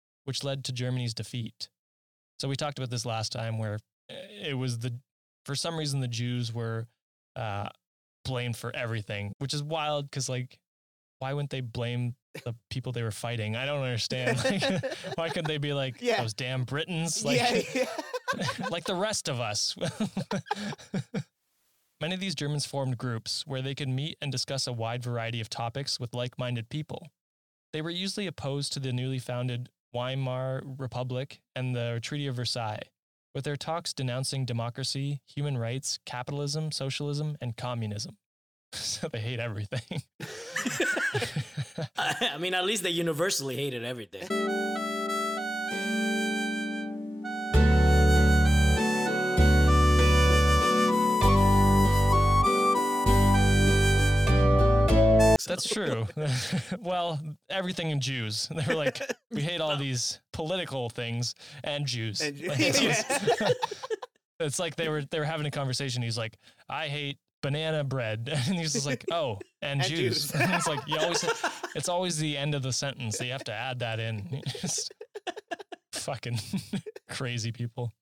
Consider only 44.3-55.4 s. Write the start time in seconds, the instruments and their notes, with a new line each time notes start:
Already playing: twelve-string acoustic guitar G3 A3 D4 G4, harmonica E5
44.47 harmonica F#5
44.77 harmonica E5
45.08 harmonica E5
45.38 harmonica F#5
45.69 twelve-string acoustic guitar G3 A3 D4, harmonica G5
45.74 twelve-string acoustic guitar G4
47.24 harmonica F#5
47.54 fretless electric bass D2, twelve-string acoustic guitar D3 F#3 A3 B3 F#4, accordion D3 F#3 B3, mandolin A4, harmonica F#5
48.15 twelve-string acoustic guitar F#3 A3 B3
48.47 harmonica G5
48.77 twelve-string acoustic guitar F#3 A3 B3 F#4, harmonica A5
49.07 twelve-string acoustic guitar A3 B3 F#4, harmonica F#5
49.37 fretless electric bass D2, twelve-string acoustic guitar D3 F#3 A3 B3 F#4, harmonica F#5
49.69 harmonica D5
49.99 twelve-string acoustic guitar F#3 A3 B3 F#4, mandolin B4
50.30 twelve-string acoustic guitar A3 B3 F#4
50.60 twelve-string acoustic guitar F#3 A3 B3 F#4
50.91 twelve-string acoustic guitar A3 B3 F#4, harmonica B5
51.21 fretless electric bass G1, twelve-string acoustic guitar G2 D3 G3 B3 D4 G4, accordion G4, mandolin D5, harmonica B5
51.29 harmonica C#6
51.36 harmonica B5
51.84 twelve-string acoustic guitar G3 B3 D4 G4
52.13 twelve-string acoustic guitar G3 B3 D4 G4, harmonica C#6
52.43 twelve-string acoustic guitar G3 B3 D4 G4, harmonica D6
52.75 twelve-string acoustic guitar G3 B3 D4 G4, harmonica B5
53.05 fretless electric bass G1, twelve-string acoustic guitar G2 D3 G3 B3 D4 G4, harmonica B5
53.36 harmonica G5
53.67 twelve-string acoustic guitar G3 B3 D4 G4
53.98 twelve-string acoustic guitar G3 B3 D4 G4
54.27 fretless electric bass B1, twelve-string acoustic guitar G3 B3 D4 G4, mandolin D5
54.59 fretless electric bass A1, twelve-string acoustic guitar G3 B3 D4 G4
54.88 fretless electric bass A1, twelve-string acoustic guitar A2 A3 C#4 E4 A4, accordion E3 A3 E4, mandolin E5
55.20 harmonica A5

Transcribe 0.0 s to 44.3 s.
which led to Germany's defeat. So we talked about this last time, where it was the for some reason the Jews were uh, blamed for everything, which is wild because like, why wouldn't they blame the people they were fighting? I don't understand. Like, why couldn't they be like Yeah. those damn Britons? Like, yeah, yeah. like the rest of us. Many of these Germans formed groups where they could meet and discuss a wide variety of topics with like minded people. They were usually opposed to the newly founded Weimar Republic and the Treaty of Versailles, with their talks denouncing democracy, human rights, capitalism, socialism, and communism. so they hate everything. I mean, at least they universally hated everything.